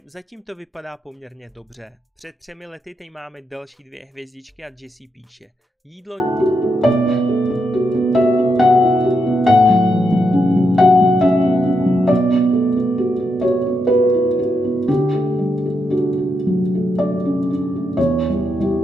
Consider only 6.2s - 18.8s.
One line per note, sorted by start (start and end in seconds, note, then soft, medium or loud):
6.20 6.81 D3 soft
6.20 6.89 G3 soft
6.20 6.62 A3 soft
6.20 6.42 E4 soft
6.20 6.40 F#4 medium
6.20 6.89 B4 medium
6.20 6.83 D5 medium
6.20 6.82 F#5 soft
6.20 6.83 A5 soft
6.20 6.85 F#6 soft
6.40 6.76 F#4 soft
6.62 6.85 A3 soft
6.83 9.42 B2 medium
6.83 8.15 D5 medium
7.06 7.42 B3 soft
7.29 7.51 A3 soft
7.50 7.86 B3 soft
7.74 8.08 F#4 soft
7.95 8.30 B3 soft
8.15 8.51 F#4 soft
8.15 8.60 E5 medium
8.39 8.74 B3 soft
8.59 8.95 F#4 medium
8.59 9.45 F#5 medium
8.83 9.05 E4 soft
9.04 9.39 F#4 soft
9.26 9.48 B3 soft
9.47 12.06 A2 medium
9.47 10.77 F#5 loud
9.69 10.04 F#3 soft
9.91 10.13 E3 soft
10.12 10.48 F#3 soft
10.33 10.69 C#4 soft
10.56 10.92 F#3 soft
10.78 11.14 F#4 soft
10.78 11.22 F#5 medium
11.01 11.36 F#3 soft
11.21 11.57 C#4 soft
11.21 12.09 E5 medium
11.45 11.67 B3 soft
11.66 12.01 C#4 soft
11.86 12.09 F#3 soft
12.08 14.84 B2 medium
12.08 13.42 D5 medium
12.31 12.66 B3 soft
12.53 12.76 A3 soft
12.77 13.12 B3 soft
12.98 13.34 F#4 soft
13.20 13.57 B3 soft
13.41 13.80 F#4 soft
13.41 13.89 C#5 medium
13.66 14.04 B3 soft
13.87 14.28 F#4 soft
13.87 14.87 B4 medium
14.14 14.38 E4 soft
14.39 14.79 F#4 soft
14.64 14.89 B3 soft
14.88 17.93 D3 soft
14.88 15.91 G4 medium
15.13 15.54 A3 soft
15.39 15.65 G3 soft
15.66 16.07 A3 soft
15.90 16.34 D4 soft
15.90 17.49 F#4 soft
16.18 16.62 A3 soft
16.47 16.89 F#3 soft
16.75 17.15 A3 soft
16.99 17.39 D4 soft
16.99 17.97 D5 medium
17.25 17.50 C#4 soft
17.50 17.88 D4 soft
17.76 17.98 A3 soft
17.97 18.27 E2 soft
17.97 18.84 C#5 medium
18.29 18.57 G3 soft
18.29 18.57 E4 soft
18.29 18.57 G4 soft
18.60 18.84 G3 soft
18.60 18.84 E4 soft
18.60 18.84 G4 soft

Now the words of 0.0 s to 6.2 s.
zatím to vypadá poměrně dobře. Před třemi lety teď máme další dvě hvězdičky a Jesse píše. Jídlo